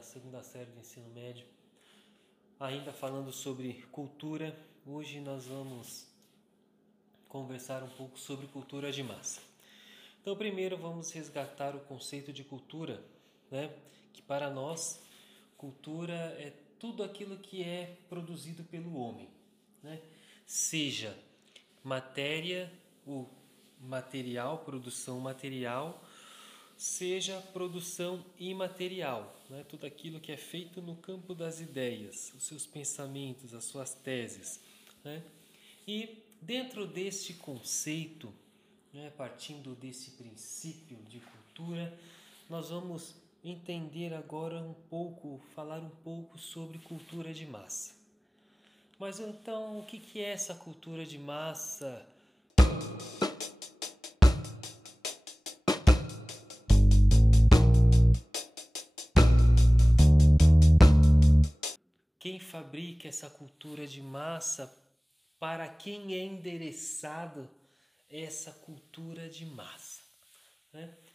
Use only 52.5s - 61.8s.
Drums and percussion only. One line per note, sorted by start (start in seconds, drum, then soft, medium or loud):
52.58 kick loud
52.58 cross-stick loud
52.58 closed hi-hat medium
52.81 closed hi-hat medium
52.99 open hi-hat medium
53.21 cross-stick medium
53.21 closed hi-hat medium
53.40 closed hi-hat medium
53.62 closed hi-hat medium
53.82 closed hi-hat medium
54.04 closed hi-hat medium
54.22 kick loud
54.22 cross-stick medium
54.22 closed hi-hat medium
54.44 closed hi-hat medium
54.63 closed hi-hat medium
54.85 closed hi-hat soft
55.05 closed hi-hat loud
55.27 closed hi-hat soft
55.46 closed hi-hat medium
55.68 cross-stick medium
55.68 closed hi-hat medium
55.87 kick loud
55.87 cross-stick loud
55.87 closed hi-hat loud
56.09 closed hi-hat medium
56.29 closed hi-hat medium
56.50 closed hi-hat soft
56.69 closed hi-hat medium
56.91 closed hi-hat medium
57.11 closed hi-hat medium
57.33 closed hi-hat medium
57.52 kick loud
57.52 cross-stick medium
57.52 closed hi-hat medium
57.74 closed hi-hat medium
57.92 closed hi-hat medium
58.14 closed hi-hat soft
58.34 closed hi-hat loud
58.57 closed hi-hat soft
58.75 closed hi-hat medium
58.98 closed hi-hat soft
59.16 kick loud
59.16 cross-stick loud
59.16 closed hi-hat medium
59.38 closed hi-hat medium
59.57 closed hi-hat medium
59.79 closed hi-hat medium
59.98 closed hi-hat medium
60.19 closed hi-hat medium
60.39 closed hi-hat medium
60.62 closed hi-hat medium
60.81 kick loud
60.81 cross-stick loud
60.81 closed hi-hat medium
61.03 closed hi-hat medium
61.22 closed hi-hat medium
61.43 closed hi-hat soft
61.63 closed hi-hat loud